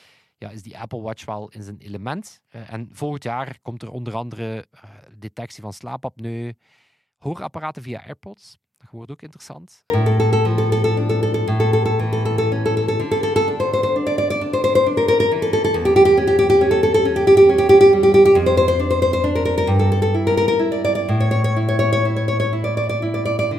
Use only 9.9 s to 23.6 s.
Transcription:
9.93 A2
10.06 A4
10.20 A4
10.33 A4
10.45 F3
10.58 A4
10.72 A4
10.84 A4
10.97 D4
11.09 A4
11.23 A4
11.34 A4
11.48 A2
11.60 A4
11.73 A4
11.86 A4
11.99 E3
12.13 A4
12.25 A4
12.38 A4
12.52 C#4
12.66 A4
12.77 A4
12.88 A4
13.00 D3
13.11 A4
13.23 A4
13.36 A4
13.48 D4
13.60 C5
13.73 C5
13.83 C5
13.96 D4
14.07 D5
14.18 D5
14.30 D5
14.41 D4
14.53 C5
14.64 C5
14.75 C5
14.86 D4
14.97 A#4
15.08 A#4
15.20 A#4
15.32 E3
15.42 A4
15.53 A4
15.64 A4
15.74 E2
15.85 G4
15.96 G4
16.05 G4
16.17 C#4
16.27 G4
16.39 G4
16.50 G4
16.61 C#4
16.71 A4
16.83 A4
16.94 A4
17.05 C#4
17.16 G4
17.27 G4
17.37 G4
17.49 C#4
17.58 G4
17.69 G4
17.81 G4
17.93 G3
18.03 G4
18.14 G4
18.25 G4
18.35 F2
18.46 C5
18.57 C5
18.68 C5
18.79 D4
18.91 C5
19.02 C5
19.13 C5
19.24 D4
19.35 A#4
19.45 A#4
19.58 A#4
19.67 G2
19.79 A4
19.92 A4
20.02 A4
20.14 E4
20.27 A#4
20.37 A#4
20.48 A#4
20.59 E4
20.72 D5
20.85 D5
20.95 D5
21.08 A2
21.20 C#5
21.31 C#5
21.44 C#5
21.56 E4
21.69 C#5
21.79 C#5
21.93 C#5
22.05 E4
22.16 C#5
22.28 C#5
22.40 C#5
22.53 E4
22.64 D5
22.77 D5
22.89 D5
23.02 E4
23.14 D5
23.25 D5
23.39 D5
23.51 D3

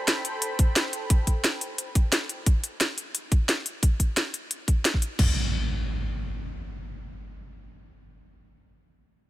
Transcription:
Already playing: A4 C5 G5 B5
0.08 snare, closed hi-hat
0.25 closed hi-hat
0.42 closed hi-hat
0.59 kick, closed hi-hat
0.76 snare, closed hi-hat
0.93 closed hi-hat
1.10 kick, closed hi-hat
1.27 kick, closed hi-hat
1.44 snare, closed hi-hat
1.61 closed hi-hat
1.78 closed hi-hat
1.95 kick, closed hi-hat
2.12 snare, closed hi-hat
2.29 closed hi-hat
2.46 kick, closed hi-hat
2.64 closed hi-hat
2.81 snare, closed hi-hat
2.98 closed hi-hat
3.15 closed hi-hat
3.32 kick, closed hi-hat
3.49 snare, closed hi-hat
3.66 closed hi-hat
3.83 kick, closed hi-hat
4.00 kick, closed hi-hat
4.17 snare, closed hi-hat
4.34 closed hi-hat
4.51 closed hi-hat
4.68 kick, closed hi-hat
4.85 snare, closed hi-hat
4.94 kick
5.02 closed hi-hat
5.19 kick, crash, impact

